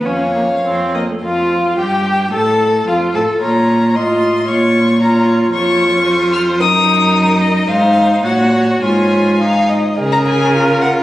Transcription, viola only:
\new Staff \with { instrumentName = "Viola" } { \time 2/4 \key f \phrygian \tempo 4 = 110 des'8 bes8 c'8 bes16 a16 | f'4 g'4 | a'4 f'8 a'8 | f'4 f'4 |
f'4 f'4 | \key des \major f'2 | ees'2 | ees'4 ges'4 |
f'4 ees'8 r8 | bes'2 | }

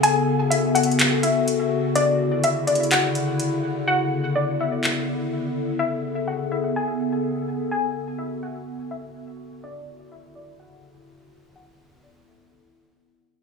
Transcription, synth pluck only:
\new Staff \with { instrumentName = "Synth pluck" } { \time 4/4 \key a \major \tempo 4 = 125 gis''4 e''8 fis''4 e''8 r4 | d''4 e''8 d''8 fis''2 | fis''4 d''8 e''4. r4 | e''4 fis''8 e''8 gis''2 |
gis''4 e''8 fis''4 e''8 r4 | d''4 e''8 d''8 fis''2 | fis''4 d''8 e''4. r4 | }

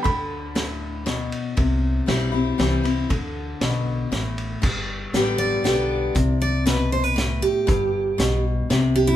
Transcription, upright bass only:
\new Staff \with { instrumentName = "Upright bass" } { \clef bass \time 3/4 \key g \major \tempo 4 = 118 d,2. | c,4 b,,4 c,4 | d,4 b,,4 a,,4 | g,,4 a,,4 b,,4 |
c,2. | g,,4 b,,4 c,4 | }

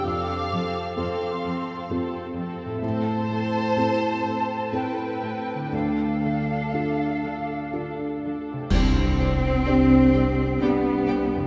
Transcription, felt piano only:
\new Staff \with { instrumentName = "Felt piano" } { \time 3/4 \key c \major \tempo 4 = 63 f,4 <c' f' a'>4 <c' f' a'>4 | a,4 <c' e' a'>4 <c' e' a'>4 | d,4 <d' f' a'>4 <d' f' a'>4 | c,4 <d' g' c''>4 <d' g' d''>4 | }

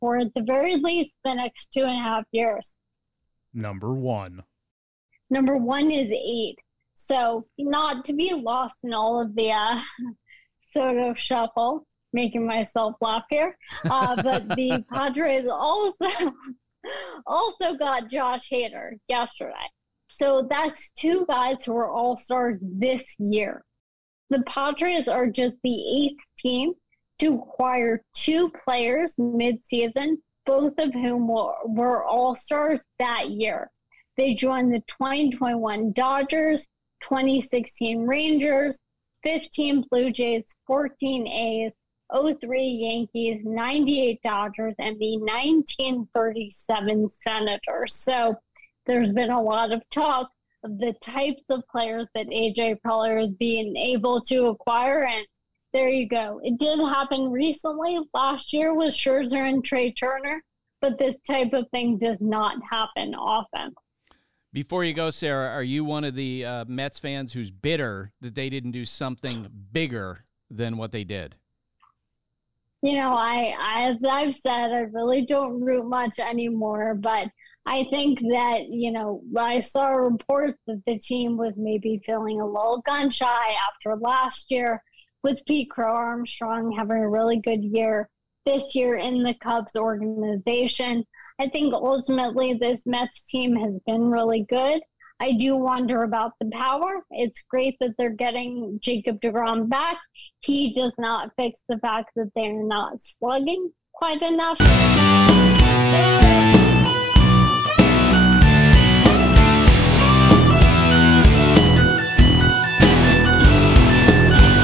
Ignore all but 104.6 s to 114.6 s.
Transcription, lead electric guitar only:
\new Staff \with { instrumentName = "Lead electric guitar" } { \time 4/4 \key e \minor \tempo 4 = 96 e''8 d''8 b'8 a'8 fis'8. a'8. b'8 | d''8. e''8. fis''8 a''8 b''8 e''4 | r8 d''8~ \tuplet 3/2 { d''8 e''4 fis''8 fis''8 e''8 b''8 fis''8 a''8 } | \tuplet 3/2 { b''8 fis''8 a''8 b''8 a''8 fis''8 e''4 a''8~ a''8 fis''4 } | }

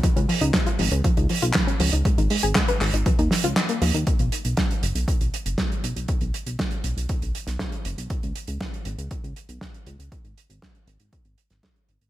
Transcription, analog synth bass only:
\new Staff \with { instrumentName = "Analog synth bass" } { \clef bass \time 4/4 \key b \lydian \tempo 4 = 119 r16 cis,16 r16 cis,16 r8 gis,,16 cis,16 r16 cis,16 r16 b,,16 r8 cis,16 cis,16 | r16 gis,,16 r16 gis,,16 r8 gis,,16 gis,,16 r16 dis,16 r16 cis,16 r8 dis,16 dis,16 | r16 b,,16 r16 b,,16 r8 fis,,16 b,,16 r16 b,,16 r16 fis,,16 r8 b,,16 b,,16 | r16 b,,16 r16 b,,16 r8 b,,16 b,,16 r16 b,,16 r16 b,,16 r8 fis,,16 b,,16 |
r16 cis,16 r16 cis,16 r8 gis,,16 cis,16 r16 cis,16 r16 b,,16 r8 cis,16 cis,16 | r16 gis,,16 r16 gis,,16 r8 gis,,16 gis,,16 r16 gis,,16 r16 gis,,16 r8 gis,,16 gis,,16 | }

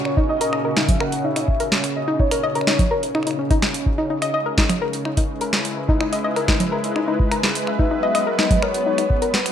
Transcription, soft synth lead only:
\new Staff \with { instrumentName = "Soft synth lead" } { \time 4/4 \key ees \phrygian \tempo 4 = 126 des''8 ees''4 fes''8 ges''8 fes''4 r8 | ees''8 des''2. r8 | r1 | r1 |
fes''4. ees''8 des''4. ces''8 | }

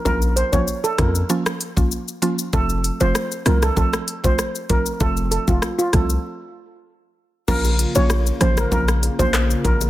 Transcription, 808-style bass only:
\new Staff \with { instrumentName = "808-style bass" } { \clef bass \time 4/4 \key bes \minor \tempo 4 = 97 bes,,8. bes,,16 r8 f,8 r2 | f,,8. f,,16 r8 c,8 r2 | f,,8. f,,16 r8 c,8 r2 | bes,,8. bes,,8. a,,8 bes,,8. bes,,8. a,,8 | }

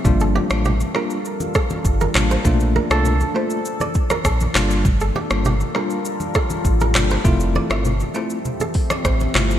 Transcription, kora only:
\new Staff \with { instrumentName = "Kora" } { \time 4/4 \key g \dorian \tempo 4 = 100 r16 a'16 g'16 r16 g'16 r16 bes'16 r8. a'16 r8 bes'16 r16 c''16 | r8 bes'16 a'16 r8 c''16 r8 d''16 r16 bes'16 a'8 r8 | r16 a'16 g'16 r16 g'16 r16 bes'16 r8. a'16 r8 bes'16 r16 c''16 | r8 d''16 e''16 r8 c''16 r8 a'16 r16 d''16 c''8 r8 | }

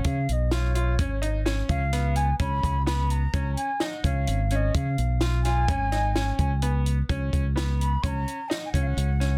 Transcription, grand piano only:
\new Staff \with { instrumentName = "Grand piano" } { \time 5/4 \key des \mixolydian \tempo 4 = 128 des'8 r8 f'8 f'8 des'8 ees'8 des'4 ces'4 | des'4 ces'4 des'4 ees'8 des'4 des'8~ | des'8 r8 f'8 f'8 des'8 ees'8 des'4 ces'4 | des'4 ces'4 des'4 ees'8 des'4 des'8 | }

